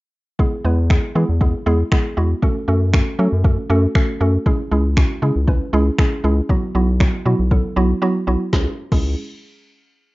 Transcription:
0.39 synth pluck G#3 B3 E4 G#4, kick
0.64 analog synth bass E2, synth pluck G#3 B3 E4 B4
0.90 synth pluck G#3 B3 E4 G#4, finger snap, kick
1.15 analog synth bass E3, synth pluck G#3 B3 E4 G#4
1.29 analog synth bass E2
1.41 synth pluck G#3 B3 E4 G#4, kick
1.66 analog synth bass E2, synth pluck G#3 B3 E4 G#4
1.92 synth pluck G#3 B3 E4 G#4, finger snap, kick
2.17 analog synth bass E2, synth pluck G#3 B3 E4 F#4
2.42 synth pluck A3 C#4 F#4 A4, kick
2.68 analog synth bass F#2, synth pluck A3 C#4 F#4 A4
2.93 synth pluck A3 C#4 F#4 A4, finger snap, kick
3.19 analog synth bass F#3, synth pluck A3 C#4 F#4 A4
3.32 analog synth bass F#2
3.44 synth pluck A3 C#4 F#4 A4, kick
3.70 analog synth bass F#2, synth pluck A3 C#4 F#4 A4
3.95 synth pluck A3 C#4 F#4 A4, finger snap, kick
4.20 analog synth bass F#2, synth pluck A3 C#4 F#4 A4
4.46 synth pluck G#3 C#4 E4 G#4, kick
4.71 analog synth bass C#2, synth pluck G#3 C#4 E4 G#4
4.97 synth pluck G#3 C#4 E4 F#4, finger snap, kick
5.22 analog synth bass C#3, synth pluck G#3 C#4 E4 G#4
5.36 analog synth bass C#2
5.47 synth pluck G#3 C#4 E4 B4, kick
5.73 analog synth bass C#2, synth pluck G#3 C#4 E4 G#4
5.98 synth pluck G#3 C#4 E4 G#4, finger snap, kick
6.24 analog synth bass C#2, synth pluck G#3 C#4 E4 G#4
6.49 synth pluck F#3 B3 E4 F#4, kick
6.75 analog synth bass B1, synth pluck F#3 B3 E4 F#4
7.00 synth pluck F#3 B3 E4 F#4, finger snap, kick
7.25 analog synth bass B2, synth pluck F#3 B3 E4 F#4
7.39 analog synth bass B1
7.51 synth pluck F#3 B3 E4 A4, kick
7.76 analog synth bass B1, synth pluck F#3 B3 E4 F#4
8.02 synth pluck F#3 B3 E4 F#4
8.27 analog synth bass B1, synth pluck F#3 B3 E4 F#4
8.53 analog synth bass C#2, synth pluck G#3 C#4 E4 G#4, kick, snare
8.92 analog synth bass C#2, synth pluck G#3 C#4 E4 G#4, kick, crash

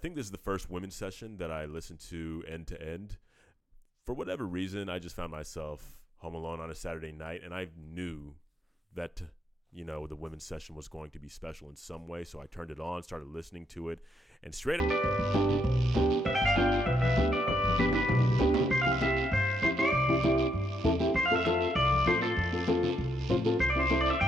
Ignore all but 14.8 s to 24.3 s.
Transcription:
Already playing: nylon-string guitar B3 D4 G4
14.89 clarinet B4, clean electric guitar D5, short guiro
15.04 upright bass G1, cowbell, high conga, long guiro
15.19 upright bass G1
15.34 nylon-string guitar B3 D4 G4, cowbell, high conga, short guiro
15.50 low conga, short guiro
15.64 upright bass B1, cowbell, high conga, long guiro
15.95 upright bass D2, nylon-string guitar B3 D4 G4, cowbell, high conga, low conga, low timbale, short guiro
16.10 short guiro
16.25 upright bass G1, clarinet B4, clean electric guitar E5, cowbell, high conga, long guiro
16.35 clarinet E5, clean electric guitar G5
16.42 upright bass G1
16.46 clarinet D5, clean electric guitar F5
16.55 nylon-string guitar B3 D4 F4, clarinet D5, clean electric guitar G5, cowbell, high conga, short guiro
16.71 short guiro
16.86 upright bass B1, clarinet B4, clean electric guitar E5, cowbell, high conga, long guiro
17.02 clarinet B4, clean electric guitar E5, high conga
17.17 upright bass D2, nylon-string guitar B3 D4 G4, cowbell, high conga, low timbale, short guiro
17.32 clarinet B4, clean electric guitar D5, short guiro
17.47 upright bass G1, clarinet B4, clean electric guitar D5, cowbell, high conga, long guiro
17.64 upright bass G1
17.68 high conga
17.78 nylon-string guitar B3 D4 G4, clarinet G4, clean electric guitar B4, cowbell, high conga, short guiro
17.89 low conga
17.93 clarinet G4, clean electric guitar B4, high timbale, short guiro
18.09 upright bass B1, cowbell, low conga, high timbale, long guiro
18.19 low conga
18.29 low conga
18.39 upright bass D2, nylon-string guitar B3 D4 G4, cowbell, low conga, low timbale, short guiro
18.54 low timbale, short guiro
18.60 low conga
18.70 upright bass C2, clean electric guitar C5, high conga, long guiro
18.81 clean electric guitar F5
18.86 nylon-string guitar C4 E4 G4, high conga
18.92 clean electric guitar E5
19.01 nylon-string guitar C4 E4 G4, clean electric guitar E5, high conga, short guiro
19.16 short guiro
19.31 upright bass G2, clean electric guitar C5, high conga, long guiro
19.62 upright bass E2, nylon-string guitar C4 E4 G4, clean electric guitar C5, high conga, short guiro
19.77 nylon-string guitar C4 E4 G4, clean electric guitar D5, short guiro
19.92 upright bass C2, high conga, long guiro
20.08 nylon-string guitar C4 E4 G4, high conga
20.23 nylon-string guitar C4 E4 G4, high conga, short guiro
20.38 short guiro
20.53 upright bass G2, high conga, long guiro
20.84 upright bass E2, nylon-string guitar C4 E4 A4, high conga, low conga, short guiro
20.99 nylon-string guitar C4 E4 G4, short guiro
21.14 upright bass F2, clean electric guitar C5, high conga, long guiro
21.26 clean electric guitar F5
21.31 nylon-string guitar C4 F4 A4
21.35 clean electric guitar E5
21.45 nylon-string guitar C4 F4 A4, clean electric guitar E5, high conga, short guiro
21.61 short guiro
21.75 upright bass C2, clean electric guitar D5, high conga, long guiro
21.92 high conga
22.06 upright bass A2, nylon-string guitar C4 F4 A4, clean electric guitar C5, high conga, short guiro
22.21 nylon-string guitar C4 F4 C5, clean electric guitar A4, short guiro
22.37 upright bass F2, high conga, long guiro
22.52 nylon-string guitar C4 F4 A4
22.67 nylon-string guitar C4 F4 A4, high conga, short guiro
22.83 low conga, short guiro
22.98 upright bass C2, high conga, long guiro
23.29 upright bass A2, nylon-string guitar C4 F4 C5, high conga, low conga, short guiro
23.44 nylon-string guitar C4 F4 A4, short guiro
23.59 upright bass C2, clean electric guitar C5, high conga, long guiro
23.70 clean electric guitar D5
23.75 nylon-string guitar C4 E4 G4, clean electric guitar C5
23.90 nylon-string guitar C4 E4 A4, high conga, short guiro
24.01 clean electric guitar D5
24.05 short guiro
24.10 clean electric guitar E5
24.21 upright bass G2, clean electric guitar G5, high conga, long guiro

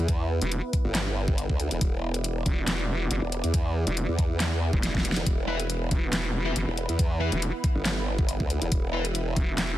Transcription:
Already playing: supersaw synth B3 E4 B4
0.00 wobble bass E2
0.08 kick, closed hi-hat
0.42 wobble bass E1, closed hi-hat
0.52 closed hi-hat
0.73 kick, closed hi-hat
0.85 wobble bass G1
0.95 snare, clap, closed hi-hat
1.28 kick
1.38 closed hi-hat
1.50 wobble bass D2, kick
1.60 closed hi-hat
1.71 wobble bass E1, closed hi-hat
1.81 wobble bass E1, supersaw synth D5, kick, closed hi-hat
2.14 closed hi-hat
2.24 closed hi-hat
2.46 wobble bass E1, kick, closed hi-hat
2.68 snare, clap, closed hi-hat
3.11 wobble bass F#1, closed hi-hat
3.22 wobble bass E1
3.32 closed hi-hat
3.44 wobble bass E2, closed hi-hat
3.54 kick, closed hi-hat
3.87 wobble bass E1, closed hi-hat
3.97 closed hi-hat
4.08 wobble bass E2
4.19 kick, closed hi-hat
4.40 snare, clap, closed hi-hat
4.73 wobble bass E1, kick
4.83 snare, closed hi-hat
4.95 kick, snare
5.05 closed hi-hat
5.12 snare
5.16 wobble bass E1, closed hi-hat
5.26 wobble bass E1, supersaw synth B4, kick, closed hi-hat
5.48 distorted electric guitar E4 B4 E5
5.60 closed hi-hat
5.70 closed hi-hat
5.91 wobble bass E1, kick, closed hi-hat
6.13 snare, clap, closed hi-hat
6.46 distorted electric guitar E4 B4 E5
6.56 wobble bass F#1, closed hi-hat
6.67 wobble bass E1
6.77 closed hi-hat
6.89 wobble bass E2, closed hi-hat
6.99 kick, closed hi-hat
7.20 distorted electric guitar E4 B4 E5
7.32 wobble bass E1, closed hi-hat
7.42 closed hi-hat
7.64 kick, closed hi-hat
7.75 wobble bass G1
7.85 snare, clap, closed hi-hat
8.19 kick
8.29 closed hi-hat
8.40 wobble bass D2, kick
8.50 closed hi-hat
8.62 wobble bass E1, closed hi-hat
8.72 wobble bass E1, supersaw synth E5, kick, closed hi-hat
8.93 distorted electric guitar E4 B4 E5
9.05 closed hi-hat
9.15 closed hi-hat
9.36 wobble bass E1, kick, closed hi-hat
9.58 snare, clap, closed hi-hat

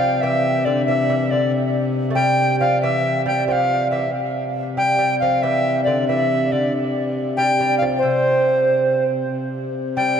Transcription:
Already playing: viola da gamba C3
0.00 lute F3, recorder F5
0.21 lute E3, recorder E5
0.65 lute D3, recorder D5
0.86 lute E3, recorder E5
1.09 lute E3
1.31 lute D3, recorder D5
2.10 lute A3
2.15 lute G3, recorder G5
2.60 lute F3, recorder F5
2.82 lute E3, recorder E5
3.26 lute G3, recorder G5
3.48 lute F3, recorder G5
3.52 recorder F5
3.91 lute E3, recorder E5
4.13 viola da gamba C3
4.77 lute G3, recorder G5
4.99 lute G3
5.20 lute F3, recorder F5
5.42 lute E3, recorder E5
5.84 lute D3, recorder D5
6.08 lute E3, recorder E5
6.52 lute D3, recorder D5
7.37 lute G3, recorder G5
7.61 lute G3
7.78 lute F3, recorder F5
7.98 recorder C5
8.03 lute C3
9.32 viola da gamba C3
9.97 lute G3, recorder G5

